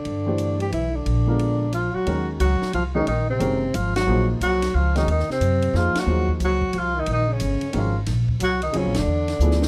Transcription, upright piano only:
0.26 E3 A3 D4 G4 C5
1.27 G#3 B3 D4 F4 A#4
2.06 D#3 G#3 C#4 F#4 A#4
2.95 D#3 G#3 C#4 F#4 A#4
3.39 D#3 G#3 C#4 F#4 A#4
4.07 F3 A#3 D#4 G#4 C5
4.95 D#3 G#3 C#4 F#4 A#4
5.74 F3 A#3 D#4 G#4 C5
6.06 F3 A#3 D#4 G#4 C5
7.73 D#3 G#3 C#4 F#4 A#4
8.73 C#3 F#3 C4 F4 G#4
9.41 F3 B3 D4 E4 G#4

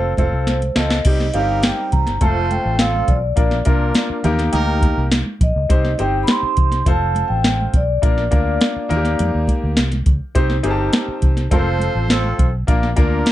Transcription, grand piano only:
Already playing: C4 F4 A4
0.19 C4 F4 A4
0.76 C4 F4 A4
1.06 G3 C4 D#4 G4
1.34 G3 C4 D#4 G4
2.21 A3 C4 F4 A4
3.36 A#3 D4 F4 A#4
3.65 A#3 D4 F4 A#4
4.24 A#3 D#4 G4 A#4
5.69 C4 D#4 G4 C5
5.99 C4 D#4 G4 C5
6.86 C4 F4 A4 C5
8.02 A#3 D4 F4 A#4
8.31 A#3 D4 F4 A#4
8.89 A#3 D#4 F4 A#4
8.96 G4
10.35 C4 D#4 G4 C5
10.63 C4 D#4 G4 G#4
10.71 A5
11.51 C4 F4 A4 A#4
11.59 C5
12.67 A#3 D4 F4 A#4
12.96 A#3 D4 F4 A#4

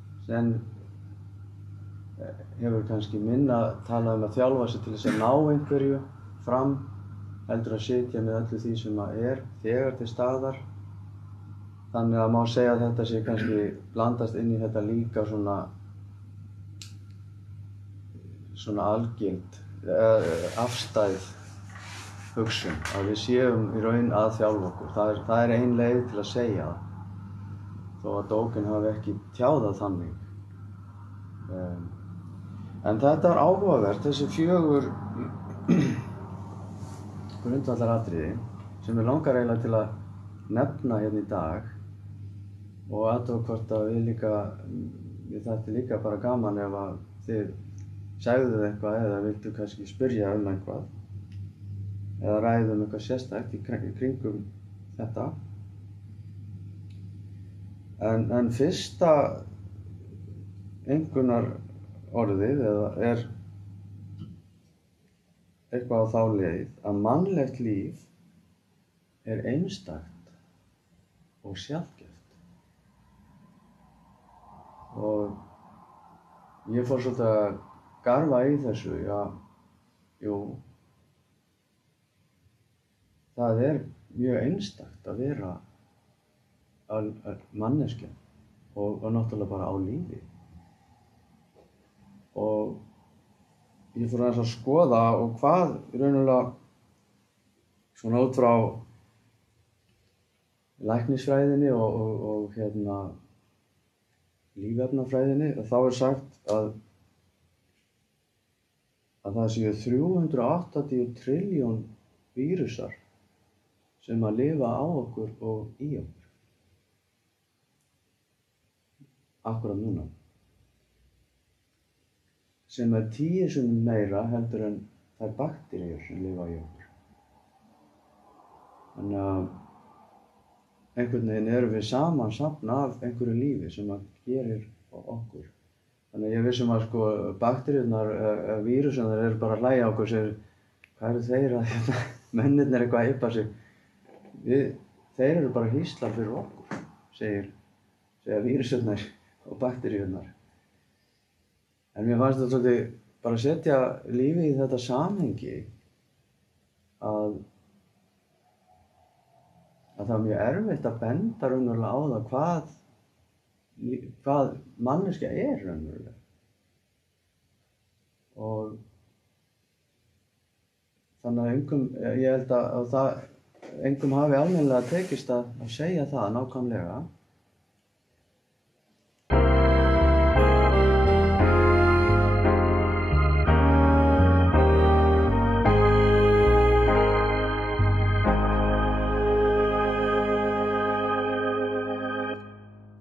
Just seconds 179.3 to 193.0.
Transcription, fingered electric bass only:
179.31 C2
180.01 C#2
180.35 C2
181.04 E1
181.39 F1
182.08 G1
182.43 F1
183.12 D2
183.47 D#2
184.18 F2
184.53 D#2
185.28 G1
185.65 G#1
186.46 A#1
186.88 G#1
187.79 G1
188.27 G#1

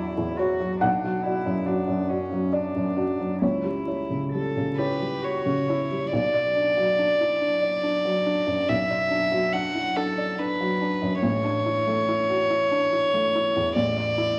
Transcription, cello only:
Already playing: E4
0.38 F#4
0.80 D4
1.22 E4
1.66 D4
2.09 C#4
2.54 D4
3.43 E4
4.33 A4
4.79 G4
5.22 F#4
5.68 E4
6.12 F#3
11.22 E3

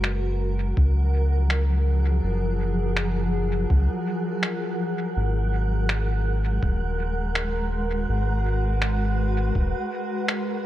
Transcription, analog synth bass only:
Already playing: F#1
0.77 C#2
2.23 F#1
3.70 C#2
5.17 G#1
6.63 D#1
8.09 G#1
9.55 D#1

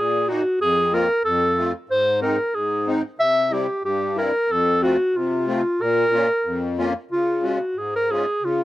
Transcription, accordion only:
Already playing: A#2
0.28 A#3 D#4 F#4
0.61 F2
0.93 A#3 C4 F4
1.24 F2
1.57 A3 C4 F4
1.89 G#2
2.21 G#3 C4 D#4
2.54 G#2
2.87 G#3 C4 D#4
3.19 C3
3.51 G3 C4 E4
3.83 G2
4.16 G3 C4 E4
4.48 F2
4.82 A3 C4 F4
5.15 C3
5.47 A3 C4 F4
5.80 A#2
6.13 A#3 C#4 F4
6.44 F2
6.78 A#3 C#4 F4
7.11 C#3
7.43 G#3 C#4 F4
7.75 G#2
8.11 G#3 C#4 F4
8.42 C#3

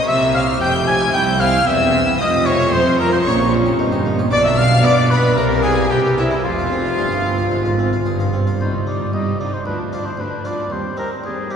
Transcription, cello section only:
0.09 C3
0.62 F2
1.14 C2
1.68 E2
2.21 F2
2.73 F3
3.26 A#2
3.79 G2
4.32 B2
4.85 B3
5.38 C3
5.91 C3
6.46 F2
7.00 G2
7.53 G#2
8.07 G2
8.60 C2
9.13 C2
9.66 D2
10.18 D2
10.72 D#2
11.24 D#2

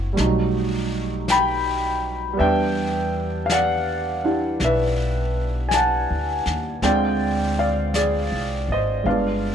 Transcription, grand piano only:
Already playing: A3 C4 E4 F#4
0.13 G3 A3
0.20 F#3 D#4
1.30 G5 B5
2.33 G3 B3
2.39 D4 E5 G5
3.46 F5
3.52 D5 F#5
4.24 D4 E4 G4
4.64 B4 E5
5.69 G#5
5.74 F#5 A5
6.83 D3 G#3 C4 F4 D5 G5
7.59 D5 F5
7.95 G#4 D5
8.72 C5 D#5
9.04 G#3 B3 D4 F5
9.08 F4 D5

